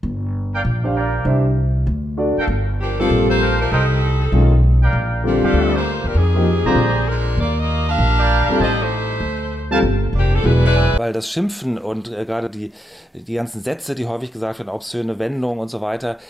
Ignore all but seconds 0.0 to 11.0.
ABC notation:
X:1
M:4/4
L:1/8
Q:"Swing" 1/4=196
K:Gdor
V:1 name="Trumpet section"
z3 [Bdfg] z2 [Bdfg]2 | z6 z [ABfg] | [K:Gm] z6 [ABfg]2 | [Bceg] z6 [Bdfg]- |
[Bdfg]2 z [Gdfg]3 z2 | z3 [cdgb]3 z2 | z4 z [Bdfg]3 | [cega] z6 [Bfga] |
z6 [Cd=e^g]2 |]
V:2 name="Saxophone section"
z8 | z8 | [K:Gm] z2 [F,B,DG] [F,B,DA]2 [B,FAc]2 [F,A,DB] | [G,CEA]6 z2 |
z2 [F,B,DG] [G,DFA]2 [B,FGc]2 [G,DFB] | [E,CG_A]6 [_A,DFB]2 | [B,FGd] [B,FGe]2 [DGBf]4- [DGBf] | [CGAe] [A,EGc]6 z |
z2 [F,B,DG] [F,B,DA] [^G,D=E=B] [G,DEB]3 |]
V:3 name="Grand piano"
z4 z [DGcf] z2 | [DGce] z4 z [D^FAd] z | [K:Gm] z3 [G,CFA]3 z2 | z4 [^D,_A,^CF] z3 |
z2 [D,G,CF]3 z3 | z [F,B,EG] z [D,G,CF] z4 | z6 z [G,CFA] | z6 z [G,CFA] |
z4 [^F,=B,=E^G] z3 |]
V:4 name="Upright bass" clef=bass
G,,,4 B,,,4 | C,,4 D,,3 z | [K:Gm] G,,,4 B,,,4 | C,,4 =B,,,4 |
B,,,3 F,, D,,3 =E,, | F,,3 A,,, B,,,4 | E,,4 B,,,3 z | A,,,4 D,,4 |
G,,,2 F,,,2 =E,,,3 ^F,,, |]